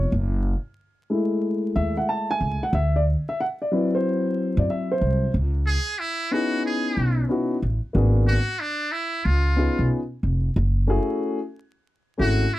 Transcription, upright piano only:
1.10 2.69 G#3 medium
1.10 2.69 A3 soft
1.10 2.69 E4 medium
1.76 1.95 E5 loud
1.97 2.08 F#5 medium
2.09 2.30 A5 medium
2.31 2.63 G#5 loud
2.63 2.74 F#5 loud
2.75 2.95 E5 loud
2.96 3.03 D5 medium
3.29 3.38 E5 medium
3.40 3.45 F#5 loud
3.62 3.94 D5 medium
3.71 5.30 F#3 medium
3.71 5.30 C4 medium
3.71 5.31 E4 medium
3.71 5.30 B4 medium
3.95 4.60 C5 medium
4.59 4.70 D5 medium
4.70 4.91 E5 medium
4.92 5.32 C5 medium
6.31 7.25 B3 medium
6.31 7.25 C#4 medium
6.31 7.25 D#4 medium
6.31 7.26 E4 medium
6.31 7.26 G#4 medium
7.29 7.55 B3 medium
7.29 7.55 C#4 medium
7.29 7.55 D#4 medium
7.29 7.56 E4 medium
7.29 7.56 F#4 medium
7.93 8.35 A#3 medium
7.93 8.35 B3 medium
7.93 8.36 D4 medium
7.93 8.36 F#4 medium
7.93 8.36 G#4 medium
9.56 9.98 B3 medium
9.56 9.98 C#4 medium
9.56 9.99 D#4 medium
9.56 9.99 F4 medium
9.56 9.99 G#4 medium
10.87 11.37 A3 medium
10.87 11.37 C#4 medium
10.87 11.38 E4 medium
10.87 11.38 F#4 medium
10.87 11.38 G#4 loud
12.18 12.44 A3 medium
12.18 12.44 C#4 medium
12.18 12.44 E4 medium
12.18 12.45 F#4 medium
12.18 12.45 G#4 medium

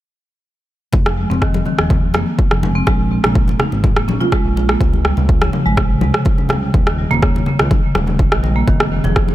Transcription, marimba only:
1.06 1.17 F3 medium
1.18 1.29 G#3 medium
1.30 1.41 C4 medium
1.42 1.53 D#3 medium
1.66 1.73 D#3 medium
1.79 1.90 F3 medium
2.14 2.26 A#3 medium
2.51 2.62 F3 medium
2.63 2.74 G#3 medium
2.75 2.86 C4 medium
2.87 2.98 G#3 medium
3.11 3.18 G#3 medium
3.24 3.35 A#3 medium
3.60 3.72 D#4 medium
3.96 4.07 A#3 medium
4.08 4.19 C#4 medium
4.21 4.31 F4 medium
4.32 4.44 G#3 loud
4.56 4.63 G#3 medium
4.69 4.80 A#3 medium
5.05 5.17 G3 medium
5.42 5.52 C#3 medium
5.53 5.65 F3 medium
5.66 5.76 G#3 loud
5.77 5.89 C3 medium
6.01 6.08 C3 medium
6.14 6.25 C#3 medium
6.50 6.62 G3 medium
6.87 6.97 D#3 medium
6.98 7.10 G3 medium
7.11 7.21 A#3 loud
7.22 7.34 C#3 medium
7.47 7.54 C#3 medium
7.59 7.70 D#3 medium
7.95 8.07 G#3 medium
8.32 8.42 D#3 medium
8.43 8.55 G3 medium
8.56 8.67 A#3 medium
8.67 8.79 D#3 medium
8.92 8.99 D#3 medium
9.04 9.16 F3 medium

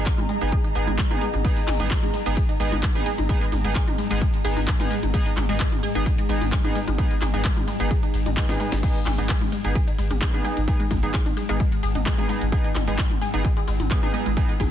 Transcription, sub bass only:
0.18 0.29 G#1 medium
0.41 0.52 G#1 medium
0.65 0.75 G#1 medium
0.75 0.87 G#1 loud
0.88 0.98 G#1 medium
1.11 1.21 G#1 medium
1.34 1.44 G#1 medium
1.57 1.67 G#1 medium
1.68 1.79 G#1 loud
1.80 1.91 G#1 medium
2.03 2.14 G#1 medium
2.26 2.37 G#1 medium
2.49 2.59 G#1 medium
2.60 2.72 G#1 loud
2.72 2.83 G#1 medium
2.95 3.06 G#1 medium
3.18 3.29 G#1 medium
3.41 3.52 G#1 medium
3.52 3.64 G#1 loud
3.64 3.75 G#1 medium
3.87 3.98 G#1 medium
4.11 4.21 G#1 medium
4.34 4.44 G#1 medium
4.45 4.56 G#1 loud
4.57 4.67 G#1 medium
4.80 4.91 G#1 medium
5.03 5.14 G#1 medium
5.26 5.36 G#1 medium
5.37 5.48 G#1 loud
5.49 5.60 G#1 medium
5.72 5.83 G#1 medium
5.95 6.06 G#1 medium
6.18 6.29 G#1 medium
6.29 6.41 G#1 loud
6.41 6.52 G#1 medium
6.64 6.75 G#1 medium
6.87 6.98 G#1 medium
7.10 7.21 G#1 medium
7.21 7.33 G#1 loud
7.34 7.44 G#1 medium
7.57 7.67 G#1 medium
7.80 7.91 G#1 medium
8.03 8.13 G#1 medium
8.14 8.25 G#1 loud
8.26 8.37 G#1 medium
8.49 8.60 G#1 medium
8.72 8.83 G#1 medium
8.95 9.06 G#1 medium
9.06 9.18 G#1 loud
9.18 9.29 G#1 medium
9.41 9.52 G#1 medium
9.64 9.75 G#1 medium
9.87 9.98 G#1 medium
9.98 10.10 G#1 loud
10.11 10.21 G#1 medium
10.34 10.44 G#1 medium
10.57 10.67 G#1 medium
10.80 10.90 G#1 medium
10.91 11.02 G#1 loud
11.03 11.14 G#1 medium
11.26 11.37 G#1 medium
11.49 11.60 G#1 medium
11.72 11.83 G#1 medium
11.83 11.95 G#1 loud
11.95 12.06 G#1 medium
12.18 12.29 G#1 medium
12.41 12.52 G#1 medium
12.64 12.75 G#1 medium
12.75 12.87 G#1 loud
12.87 12.98 G#1 medium
13.11 13.21 G#1 medium
13.34 13.44 G#1 medium
13.57 13.67 G#1 medium
13.68 13.79 G#1 loud
13.80 13.91 G#1 medium
14.03 14.14 G#1 medium
14.26 14.37 G#1 medium
14.49 14.59 G#1 medium
14.60 14.70 G#1 loud

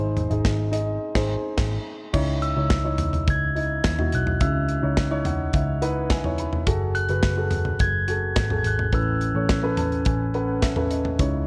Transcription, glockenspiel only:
2.43 2.95 E6 medium
3.30 4.16 G#6 medium
4.15 4.27 F#6 medium
4.41 5.22 E6 medium
6.95 7.48 F#6 medium
7.80 8.54 G#6 loud
8.58 8.65 G#6 medium
8.67 8.95 F#6 medium
8.95 9.75 E6 medium

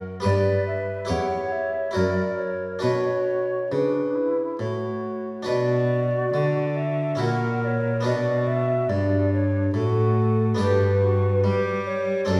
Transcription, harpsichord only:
0.00 0.21 F#2 soft
0.00 0.20 C#4 soft
0.00 0.21 F#4 soft
0.00 0.21 A#4 soft
0.20 1.06 B3 soft
0.20 1.05 G4 soft
0.20 1.07 B4 soft
0.24 1.06 G2 soft
1.05 1.90 E4 soft
1.05 1.92 G4 soft
1.05 1.93 C#5 soft
1.10 1.92 E2 soft
1.91 2.79 E4 soft
1.91 2.79 F#4 soft
1.91 2.81 A#4 soft
1.96 2.80 F#2 soft
2.79 3.67 B2 soft
2.79 5.41 D4 soft
2.79 5.42 F#4 soft
2.79 5.43 B4 soft
3.72 4.56 C#3 soft
4.59 5.44 A2 soft
5.43 7.14 D4 soft
5.43 7.15 F#4 soft
5.43 7.16 B4 soft
5.47 6.30 B2 soft
6.34 7.16 D3 soft
7.15 8.00 C#4 soft
7.15 8.01 E4 soft
7.15 8.02 F#4 soft
7.20 8.01 A#2 soft
8.01 10.53 B3 soft
8.01 10.54 D4 soft
8.01 10.55 F#4 soft
8.05 8.86 B2 soft
8.90 9.71 G2 medium
9.74 10.55 A2 soft
10.55 12.23 B3 soft
10.55 12.24 D4 soft
10.55 12.25 G4 soft
10.59 11.40 G2 medium
11.44 12.25 G3 medium
12.25 12.39 C4 medium
12.25 12.39 D4 soft
12.25 12.39 A4 medium
12.29 12.39 F#2 medium

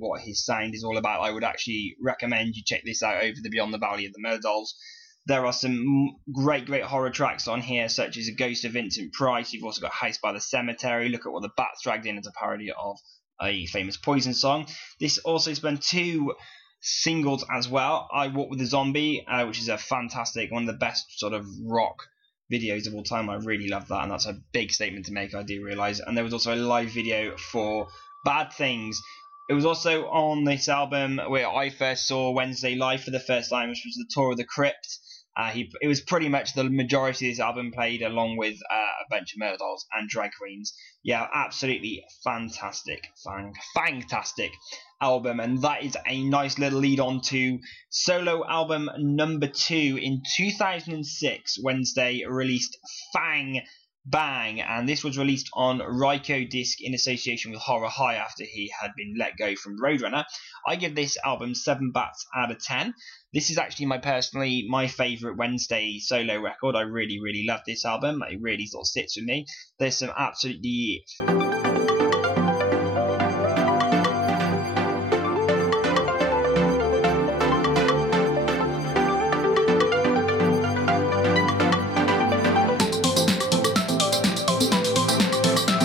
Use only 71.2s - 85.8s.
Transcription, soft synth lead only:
71.28 71.53 G4 medium
71.52 72.25 A4 loud
72.24 72.49 C5 loud
72.48 72.97 B4 loud
72.96 73.45 D5 loud
73.44 73.69 E5 loud
73.68 74.88 F5 loud
75.12 75.37 F4 loud
75.36 76.07 A4 loud
76.08 76.33 C5 loud
76.32 76.81 B4 loud
76.80 77.29 A4 loud
77.28 77.53 B4 loud
77.52 78.72 A4 medium
78.96 79.21 G4 loud
79.20 79.93 A4 loud
79.92 80.17 B4 loud
80.16 80.65 A4 loud
80.64 82.32 B4 loud
82.80 83.02 A4 loud
83.04 83.77 C5 loud
83.76 84.01 E5 loud
84.00 84.49 D5 loud
84.48 84.71 C5 loud
84.72 84.97 B4 loud
84.96 85.69 C5 loud
85.68 85.85 E5 loud

